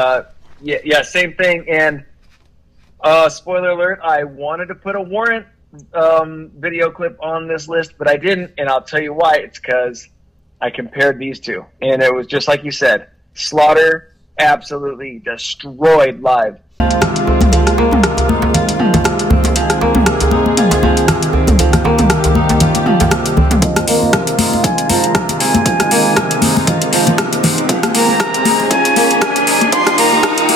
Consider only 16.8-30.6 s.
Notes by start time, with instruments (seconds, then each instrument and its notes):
Already playing: kora C3 F3 A#3 C4 D#4 F4, string section D#3 G#3 C4 F4
16.91 closed hi-hat
17.01 kora C3, cross-stick, closed hi-hat, muted conga, low conga
17.16 closed hi-hat
17.27 kora C4, djembe tone
17.41 closed hi-hat, mid tom, muted conga, high conga, djembe bass
17.52 kora F3, string section A#3, closed hi-hat, djembe bass
17.67 cross-stick, closed hi-hat
17.78 kora A#3, djembe slap
17.91 mid tom, muted conga, djembe tone
18.03 kora C3, cross-stick, closed hi-hat
18.17 closed hi-hat, djembe tone
18.29 kora D#4, high conga
18.42 djembe slap, high conga
18.54 kora F4, closed hi-hat, low conga
18.69 closed hi-hat, muted conga
18.79 kora F3, mid tom
18.94 closed hi-hat, djembe slap, high conga, low conga
19.04 kora C3, cross-stick, closed hi-hat, muted conga
19.19 closed hi-hat
19.30 kora C4, high conga, djembe bass, low conga
19.44 closed hi-hat, muted conga, djembe slap
19.56 string section D#3 C4 G#4, kora F3, closed hi-hat
19.70 cross-stick, closed hi-hat
19.81 kora A#3, djembe slap
19.95 mid tom, muted conga, djembe tone, high conga
20.06 kora C3, cross-stick, closed hi-hat
20.20 closed hi-hat, djembe tone
20.31 kora D#4, muted conga, high conga
20.46 high conga
20.57 kora F4, closed hi-hat, mid tom
20.71 closed hi-hat, djembe slap, muted conga
20.83 kora F3, high conga, djembe tone
20.97 closed hi-hat
21.08 kora C3, cross-stick, closed hi-hat, muted conga, low conga
21.22 closed hi-hat
21.33 kora C4, djembe tone
21.47 closed hi-hat, mid tom, muted conga, high conga, djembe bass
21.59 kora F3, string section G3 A#3 G4, closed hi-hat, djembe bass
21.73 cross-stick, closed hi-hat, high conga, low conga
21.84 kora A#3, djembe slap, djembe tone
21.98 closed hi-hat, mid tom, muted conga, djembe tone
22.10 kora C3, cross-stick, closed hi-hat
22.24 closed hi-hat, djembe tone
22.35 kora D#4, high conga
22.49 closed hi-hat, djembe slap, high conga
22.60 kora F4, closed hi-hat, low conga
22.75 closed hi-hat, muted conga
22.86 kora F3, mid tom
23.00 closed hi-hat, djembe slap, high conga, low conga
23.11 kora C3, cross-stick, closed hi-hat, muted conga
23.26 closed hi-hat
23.37 kora C4, high conga, djembe bass, low conga
23.51 closed hi-hat, mid tom, djembe slap, muted conga
23.62 string section D#3 G#3 C4 F4, kora F3, flute D#5, kick, closed hi-hat, riser
23.76 cross-stick, closed hi-hat, muted conga, high conga
23.88 kora A#3, open hi-hat
24.03 high conga
24.13 kora C3, flute F5, kick, cross-stick, closed hi-hat, muted conga
24.27 closed hi-hat
24.39 kora D#4, open hi-hat, high conga
24.53 muted conga, high conga
24.64 kora F4, flute G#5, kick, closed hi-hat
24.78 closed hi-hat
24.89 kora F3, flute A#5, open hi-hat, muted conga, high conga
25.04 closed hi-hat
25.15 kora C3, kick, cross-stick, closed hi-hat
25.29 closed hi-hat, muted conga
25.40 kora C4, flute G#5, open hi-hat
25.54 closed hi-hat, high conga
25.65 kora F3, string section D#4, kick, closed hi-hat
25.80 cross-stick, closed hi-hat, muted conga
25.91 kora A#3, open hi-hat
26.16 kora C3, kick, cross-stick, closed hi-hat, muted conga
26.31 closed hi-hat
26.42 kora D#4, open hi-hat, high conga
26.57 muted conga, high conga
26.67 kora F4, kick, closed hi-hat, low conga
26.82 closed hi-hat
26.93 kora F3, open hi-hat, muted conga
27.07 closed hi-hat, high conga, low conga
27.18 kora C3, kick, cross-stick, closed hi-hat
27.33 closed hi-hat, muted conga
27.43 kora C4, open hi-hat, high conga, low conga
27.58 closed hi-hat
27.69 string section D#3 G#4, kora F3, kick, closed hi-hat
27.83 cross-stick, closed hi-hat, muted conga, high conga
27.95 kora A#3, flute A#5, open hi-hat
28.08 high conga
28.20 kora C3, kick, cross-stick, closed hi-hat, muted conga
28.34 closed hi-hat
28.45 kora D#4, open hi-hat, high conga
28.60 muted conga, high conga
28.71 kora F3, flute G#5, kick, closed hi-hat
28.85 closed hi-hat
28.96 kora A#3, open hi-hat, muted conga, high conga
29.11 closed hi-hat
29.21 kora C3, flute G#5, kick, cross-stick, closed hi-hat
29.36 closed hi-hat, muted conga
29.47 kora D#4, open hi-hat
29.61 closed hi-hat, high conga
29.72 kora F3, string section G3 A#3 G4, flute C6, kick, closed hi-hat
29.87 cross-stick, closed hi-hat, muted conga
29.98 kora A#3, flute A#5, open hi-hat
30.12 high conga
30.23 kick, cross-stick, closed hi-hat, muted conga
30.38 closed hi-hat
30.49 kora A#3, open hi-hat, high conga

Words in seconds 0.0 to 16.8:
uh, yeah, yeah, same thing. And uh, spoiler alert: I wanted to put a Warrant um, video clip on this list, but I didn't, and I'll tell you why. It's because I compared these two, and it was just like you said. Slaughter absolutely destroyed live